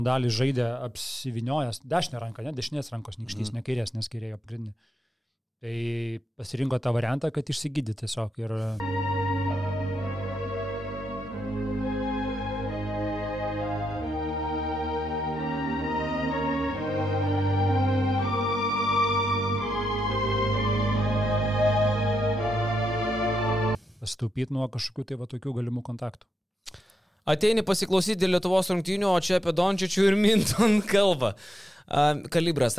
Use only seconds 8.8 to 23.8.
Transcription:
8.80 11.31 G1 soft
8.80 11.31 G2 soft
8.80 9.96 C#4 soft
8.80 9.97 A#4 soft
8.80 11.32 A#4 soft
8.80 9.50 A#5 medium
9.51 9.98 D#5 medium
9.99 10.45 C4 soft
9.99 11.33 C#5 medium
9.99 11.35 E5 soft
10.45 10.89 A#3 soft
10.90 11.34 A#3 soft
11.34 14.02 G#1 soft
11.34 14.02 G#2 soft
11.34 12.71 C4 soft
11.34 11.80 G#4 soft
11.34 12.68 C5 medium
11.81 12.25 G#4 soft
11.81 12.67 G#5 medium
12.26 12.71 A#4 soft
12.71 15.35 D#4 soft
12.71 14.06 G#4 soft
12.71 14.05 C5 soft
12.71 13.59 D#5 medium
13.62 14.06 F5 medium
14.05 16.74 D#2 medium
14.05 15.35 A#4 medium
14.05 15.36 A#4 medium
14.05 15.36 G5 medium
15.38 15.83 C#4 medium
15.38 15.84 G4 medium
15.38 16.71 A#4 medium
15.38 16.75 A#5 medium
15.84 16.28 C4 medium
15.84 16.28 D#5 medium
16.29 16.75 C#4 medium
16.29 16.75 C#5 medium
16.74 19.59 G1 medium
16.74 19.59 G2 medium
16.74 17.21 D#4 medium
16.74 19.58 A#4 medium
16.74 17.23 C5 medium
16.74 18.20 G5 medium
17.22 17.73 D4 medium
17.22 17.73 A#4 medium
17.71 18.21 C4 medium
17.71 18.23 C5 medium
18.21 22.41 A#3 medium
18.21 19.63 A#4 medium
18.21 19.62 D6 loud
19.61 22.41 G#1 medium
19.61 22.42 G#2 medium
19.61 20.07 G#4 medium
19.61 20.08 G#4 medium
19.61 21.00 C6 medium
20.09 20.54 G4 medium
20.09 20.55 C5 medium
20.54 21.00 G#4 medium
20.54 21.00 D5 medium
20.98 21.44 C5 medium
20.98 22.40 D#5 medium
20.98 22.38 G#5 medium
21.45 21.92 C5 medium
21.92 22.40 A#4 medium
22.39 23.75 A1 medium
22.39 23.75 A2 medium
22.39 23.75 F4 medium
22.39 23.75 A4 medium
22.39 23.75 D5 medium
22.39 23.35 F5 medium
23.38 23.75 A5 medium

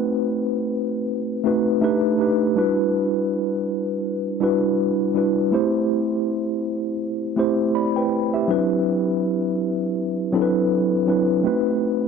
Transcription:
0.00 0.98 A3 medium
0.00 0.99 C4 medium
0.00 0.99 D#4 medium
0.00 1.00 F#4 medium
0.00 1.03 B4 medium
1.44 1.80 A3 medium
1.44 1.82 C4 medium
1.44 1.81 D#4 medium
1.44 1.83 F#4 medium
1.44 1.83 B4 medium
1.81 2.16 A3 medium
1.81 2.17 D4 medium
1.81 2.17 D#4 medium
1.81 2.18 G4 medium
1.81 2.18 B4 loud
2.18 2.53 A3 medium
2.18 2.54 D4 medium
2.18 2.54 D#4 medium
2.18 2.55 G4 medium
2.18 2.55 B4 medium
2.55 3.95 G3 medium
2.55 3.95 D4 medium
2.55 3.96 E4 medium
2.55 3.96 F#4 medium
2.55 3.96 B4 medium
4.40 5.10 G3 medium
4.40 5.11 D4 medium
4.40 5.11 E4 medium
4.40 5.12 F#4 medium
4.40 5.12 B4 medium
5.14 5.50 G3 medium
5.14 5.50 D4 medium
5.14 5.51 E4 medium
5.14 5.51 F#4 medium
5.14 5.51 B4 medium
5.51 6.91 A3 medium
5.51 6.91 C4 medium
5.51 6.92 E4 medium
5.51 6.92 G4 medium
5.51 6.92 C5 medium
7.36 8.06 A3 medium
7.36 8.07 C4 medium
7.36 8.07 E4 medium
7.36 7.75 G4 medium
7.36 7.76 C5 medium
7.75 7.96 D5 medium
7.75 7.95 B5 medium
7.96 8.32 B4 medium
7.96 8.32 G5 medium
8.34 8.69 G4 medium
8.34 8.69 E5 medium
8.48 9.87 F#3 medium
8.48 9.88 C4 medium
8.48 9.88 D4 medium
8.48 9.88 E4 medium
8.48 9.89 B4 medium
10.32 11.03 F#3 medium
10.32 11.03 C4 medium
10.32 11.04 D4 medium
10.32 11.04 E4 medium
10.32 10.42 A4 medium
10.42 11.08 B4 medium
11.07 11.42 F#3 medium
11.07 11.43 C4 medium
11.07 11.43 D4 medium
11.07 11.43 E4 medium
11.07 11.44 B4 medium
11.44 12.08 A3 medium
11.44 12.08 C4 medium
11.44 12.08 D#4 medium
11.44 12.08 F#4 medium
11.44 12.08 B4 medium

